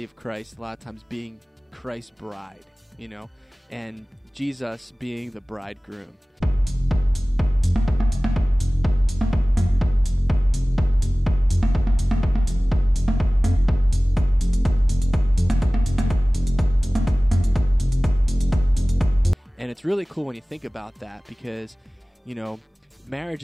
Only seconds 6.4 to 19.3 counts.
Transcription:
6.43 kick
6.67 F1, open hi-hat
6.79 F1
6.91 kick
7.15 F1, open hi-hat
7.27 F1
7.39 kick
7.64 F2, open hi-hat
7.76 F1, percussion blips
7.88 kick
8.00 percussion blips
8.12 F1, open hi-hat
8.24 F1, percussion blips
8.36 kick
8.60 F1, open hi-hat
8.73 F1
8.84 kick
9.09 F1, open hi-hat
9.21 F1, percussion blips
9.33 kick
9.57 F2, open hi-hat, percussion blips
9.69 F1
9.81 kick
10.05 F1, open hi-hat
10.18 F1
10.30 kick
10.54 F1, open hi-hat
10.66 F1
10.78 kick
11.02 F1, open hi-hat
11.15 F1
11.26 kick
11.50 F2, open hi-hat
11.63 F1, percussion blips
11.75 kick
11.87 percussion blips
11.99 F1, open hi-hat
12.11 F1, percussion blips
12.23 kick
12.35 percussion blips
12.47 F1, open hi-hat
12.60 F1
12.72 kick
12.96 F1, open hi-hat
13.08 F1, percussion blips
13.20 kick
13.44 F2, open hi-hat, percussion blips
13.56 F1
13.68 kick
13.92 F1, open hi-hat
14.05 F1
14.17 kick, closed hi-hat
14.41 F1, open hi-hat
14.53 F1, closed hi-hat
14.65 kick, closed hi-hat
14.89 F1, open hi-hat
15.02 F1, closed hi-hat
15.13 kick, closed hi-hat
15.38 F2, open hi-hat
15.50 F1, closed hi-hat, percussion blips
15.62 kick, closed hi-hat
15.74 percussion blips
15.86 F1, open hi-hat
15.98 F1, closed hi-hat, percussion blips
16.10 kick, closed hi-hat
16.35 F1, open hi-hat
16.47 F1, closed hi-hat
16.59 kick, closed hi-hat
16.83 F1, open hi-hat
16.95 F1, closed hi-hat, percussion blips
17.07 kick, closed hi-hat
17.31 F2, open hi-hat, percussion blips
17.44 F1, closed hi-hat
17.56 kick, closed hi-hat
17.80 F1, open hi-hat
17.92 F1, closed hi-hat
18.04 kick, closed hi-hat
18.28 F1, open hi-hat
18.40 F1, closed hi-hat
18.52 kick, closed hi-hat
18.76 F1, open hi-hat
18.89 F1, closed hi-hat
19.01 kick, closed hi-hat
19.25 F2, open hi-hat

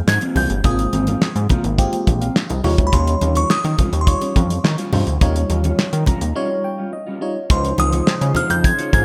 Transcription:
0.07 G#2 G#6, muted clean electric guitar stroke, snare, clap, muted conga
0.21 A#3 C4 F4, closed hi-hat, muted conga
0.35 C2 G#3 A#3 C4 F4 G4 G#4 G6, open hi-hat, high conga, low conga
0.50 G1, muted clean electric guitar stroke, closed hi-hat
0.64 G#1 G#3 A#3 C4 F4 G#4 D#6, kick, closed hi-hat, muted conga, low conga
0.71 C4
0.79 closed hi-hat, muted conga
0.93 G#1 A#3 C4 F4, closed hi-hat, high conga
1.07 A#3 C4 F4, closed hi-hat, high conga
1.21 G#2, snare, clap, muted conga
1.36 G#2, muted clean electric guitar stroke, closed hi-hat
1.49 A#3 C4 F4, kick, closed hi-hat, high conga, low conga
1.64 G#1, muted clean electric guitar stroke, closed hi-hat
1.78 G#3 A#3 C4 F4 G4, kick, closed hi-hat, muted conga
1.93 muted clean electric guitar stroke, closed hi-hat, muted conga
2.07 A#1 C5, muted clean electric guitar stroke, kick, closed hi-hat, high conga
2.21 A#3 C4 F4 F5, closed hi-hat
2.36 snare, clap
2.50 C2 D#5, muted clean electric guitar stroke, closed hi-hat, muted conga
2.64 D#2 G3 C#4 D#4 F4 C#5, open hi-hat, high conga, low conga
2.78 D2, muted clean electric guitar stroke, kick, closed hi-hat
2.87 B5
2.92 D#2 G3 C#4 F4 C6, kick, closed hi-hat, low conga
3.07 closed hi-hat, muted conga
3.21 D#2 G3 C#4 F4, closed hi-hat, high conga
3.35 G3 C#4 G4 C#6, closed hi-hat, high conga
3.50 D#3 D#6, muted clean electric guitar stroke, snare, clap, muted conga
3.64 D#3, muted clean electric guitar stroke, closed hi-hat, muted conga
3.78 G3 C#4 F4, kick, closed hi-hat, high conga, low conga
3.92 D#2, muted clean electric guitar stroke, closed hi-hat
4.01 C6
4.07 G3 D#4 F4 C#5 C#6, muted clean electric guitar stroke, kick, closed hi-hat, muted conga
4.21 G3 C#4 G4, closed hi-hat, muted conga
4.35 F2 G3 C#4 F4, kick, closed hi-hat, high conga
4.50 muted clean electric guitar stroke, closed hi-hat
4.64 D#3, muted clean electric guitar stroke, snare, clap
4.78 G3 C#4 F4, closed hi-hat
4.92 G2 G3 C#4 D#4 F4 G4 C5, open hi-hat, high conga, low conga
5.07 D2, muted clean electric guitar stroke, closed hi-hat
5.21 D#2 G3 C#4 D#4 F4 C#5, kick, closed hi-hat, muted conga, low conga
5.36 closed hi-hat
5.50 D#2 G3 C#4 F4, closed hi-hat, high conga
5.64 G3 C#4 F4, closed hi-hat, high conga
5.78 D#3, muted clean electric guitar stroke, snare, clap, muted conga
5.93 D#3, muted clean electric guitar stroke, closed hi-hat
6.06 G3 C#4 F4 A#5, kick, closed hi-hat, high conga, low conga
6.21 D#2, muted clean electric guitar stroke, closed hi-hat
6.35 G3 C#4 D#4 F4 C#5 F5
6.50 muted clean electric guitar stroke
6.64 G5, muted clean electric guitar stroke
6.78 G3 C#4 F4
6.92 D#5, muted clean electric guitar stroke
7.06 G3 C#4 F4
7.21 G3 D#4 F4 C#5, muted clean electric guitar stroke
7.35 muted clean electric guitar stroke
7.49 C#2 C#3 F3 G#3 C#4 D#4 F4 C5 C6, kick, closed hi-hat, muted conga
7.65 closed hi-hat, muted conga
7.78 C#2 D#4 F4 C5 D#6, closed hi-hat, high conga
7.92 D#4 F4 C#5, closed hi-hat, high conga
8.07 C#3, muted clean electric guitar stroke, snare, clap
8.21 C#3, muted clean electric guitar stroke, closed hi-hat, muted conga
8.35 D#4 F4 C5 F6, closed hi-hat, high conga, low conga
8.50 F2 G6, muted clean electric guitar stroke, closed hi-hat
8.64 G#6, muted clean electric guitar stroke, kick, closed hi-hat, muted conga
8.78 D#4 F4 C#5, closed hi-hat
8.93 G#2 D#4 F4 C5 G#6, kick, closed hi-hat, high conga

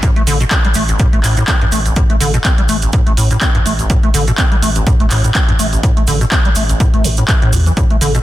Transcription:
0.02 A2, kick, closed hi-hat, cabasa
0.16 A3, closed hi-hat
0.27 A1 D3, open hi-hat, cabasa
0.40 B2, closed hi-hat, cabasa
0.51 C4, kick, clap, closed hi-hat, cabasa
0.65 G3, closed hi-hat
0.74 A1 A3, open hi-hat, cabasa
0.88 A1, closed hi-hat, cabasa
0.99 A2, kick, closed hi-hat, cabasa
1.13 A1 A3, closed hi-hat
1.24 A1 A2, clap, open hi-hat, cabasa
1.37 A2, closed hi-hat, cabasa
1.48 C4, kick, clap, closed hi-hat, cabasa
1.61 G2, closed hi-hat
1.72 A1 A3, open hi-hat, cabasa
1.86 A1, closed hi-hat, cabasa
1.96 A2, kick, closed hi-hat, cabasa
2.10 A3, closed hi-hat
2.20 A1 D3, open hi-hat, cabasa
2.34 B2, closed hi-hat, cabasa
2.44 C4, kick, clap, closed hi-hat, cabasa
2.58 G3, closed hi-hat
2.69 A1 A3, open hi-hat, cabasa
2.82 A1, closed hi-hat, cabasa
2.92 A2, kick, closed hi-hat, cabasa
3.07 A1 A3, closed hi-hat
3.17 A1 A2, open hi-hat, cabasa
3.31 A2, closed hi-hat, cabasa
3.41 C4, kick, clap, closed hi-hat, cabasa
3.55 G2, closed hi-hat
3.66 A1 A3, open hi-hat, cabasa
3.79 A1, closed hi-hat, cabasa
3.90 A2, kick, closed hi-hat, cabasa
4.03 A3, closed hi-hat
4.14 A1 D3, open hi-hat, cabasa
4.27 B2, closed hi-hat, cabasa
4.38 C4, kick, clap, closed hi-hat, cabasa
4.52 G3, closed hi-hat
4.62 A1 A3, open hi-hat, cabasa
4.75 A1, closed hi-hat, cabasa
4.87 A2, kick, closed hi-hat, cabasa
5.00 A1 A3, closed hi-hat
5.11 A1 A2, clap, open hi-hat, cabasa
5.24 A2, closed hi-hat, cabasa
5.35 C4, kick, clap, closed hi-hat, cabasa
5.48 G2, closed hi-hat
5.59 A1 A3, open hi-hat, cabasa
5.73 A1, closed hi-hat, cabasa
5.83 A2, kick, closed hi-hat, cabasa
5.97 A3, closed hi-hat
6.07 A1 D3, open hi-hat, cabasa
6.21 B2, closed hi-hat, cabasa
6.32 C4, kick, clap, closed hi-hat, cabasa
6.45 G3, closed hi-hat
6.55 A1 A3, open hi-hat, cabasa
6.69 A1, closed hi-hat, cabasa
6.80 A2, kick, closed hi-hat, cabasa
6.94 A1 A3, closed hi-hat
7.04 A1 A2, open hi-hat, cabasa
7.17 A2, closed hi-hat, cabasa
7.28 A2, kick, clap, closed hi-hat, cabasa
7.42 A2, closed hi-hat
7.53 E2 B2, open hi-hat, cabasa
7.66 E3, closed hi-hat, cabasa
7.77 A2, kick, closed hi-hat, cabasa
7.90 A3, closed hi-hat
8.01 A1 D3, open hi-hat, cabasa
8.15 B2, closed hi-hat, cabasa

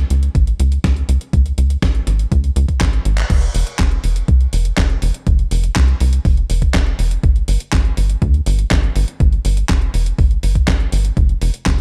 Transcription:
0.10 C#2, closed hi-hat
0.23 closed hi-hat
0.35 G#1, kick, closed hi-hat
0.47 closed hi-hat
0.60 C#2, closed hi-hat
0.72 closed hi-hat
0.84 C#2, kick, snare, closed hi-hat
0.96 closed hi-hat
1.09 C#2, closed hi-hat
1.21 closed hi-hat
1.33 C#2, kick, closed hi-hat
1.46 closed hi-hat
1.58 C#2, closed hi-hat
1.70 closed hi-hat
1.82 G#1, kick, snare, closed hi-hat
1.95 closed hi-hat
2.07 G#1, snare, closed hi-hat
2.19 closed hi-hat
2.32 C#2, kick, closed hi-hat
2.44 closed hi-hat
2.56 C#2, closed hi-hat
2.68 kick, closed hi-hat
2.81 G#1, kick, snare, clap, closed hi-hat
2.93 closed hi-hat
3.05 G#1, closed hi-hat
3.18 clap, closed hi-hat
3.30 F1, kick, closed hi-hat, crash
3.42 closed hi-hat
3.54 F1, open hi-hat
3.67 closed hi-hat
3.79 F1, kick, snare, clap, closed hi-hat
3.91 closed hi-hat
4.04 F1, open hi-hat
4.16 closed hi-hat
4.28 C2, kick, closed hi-hat
4.41 closed hi-hat
4.53 F1, open hi-hat
4.65 closed hi-hat
4.77 F1, kick, snare, clap, closed hi-hat
4.90 closed hi-hat
5.02 F1, open hi-hat
5.14 closed hi-hat
5.27 F1, kick, closed hi-hat
5.39 closed hi-hat
5.51 F1, open hi-hat
5.64 closed hi-hat
5.76 C2, kick, snare, clap, closed hi-hat
5.88 closed hi-hat
6.00 C2, open hi-hat
6.13 closed hi-hat
6.25 F1, kick, open hi-hat
6.37 closed hi-hat
6.50 F1, open hi-hat
6.62 kick, closed hi-hat
6.74 F1, kick, snare, clap, closed hi-hat
6.87 closed hi-hat
6.99 F1, open hi-hat
7.11 closed hi-hat
7.23 G1, kick, closed hi-hat
7.36 closed hi-hat
7.48 G1, open hi-hat
7.60 closed hi-hat
7.73 G1, kick, snare, clap, closed hi-hat
7.85 closed hi-hat
7.97 G1, open hi-hat
8.10 closed hi-hat
8.22 D2, kick, closed hi-hat
8.34 closed hi-hat
8.46 G1, open hi-hat
8.59 closed hi-hat
8.71 G1, kick, snare, clap, closed hi-hat
8.83 closed hi-hat
8.96 G1, open hi-hat
9.08 closed hi-hat
9.20 G1, kick, closed hi-hat
9.32 closed hi-hat
9.45 G1, open hi-hat
9.57 closed hi-hat
9.69 F1, kick, snare, clap, closed hi-hat
9.82 closed hi-hat
9.94 F1, open hi-hat
10.06 closed hi-hat
10.19 G1, kick, open hi-hat
10.31 closed hi-hat
10.43 G1, open hi-hat
10.55 kick, closed hi-hat
10.68 G1, kick, snare, clap, closed hi-hat
10.80 closed hi-hat
10.92 G1, open hi-hat
11.05 closed hi-hat
11.17 F1, kick, closed hi-hat
11.29 closed hi-hat
11.42 F1, open hi-hat
11.54 closed hi-hat
11.66 F1, kick, snare, clap, closed hi-hat

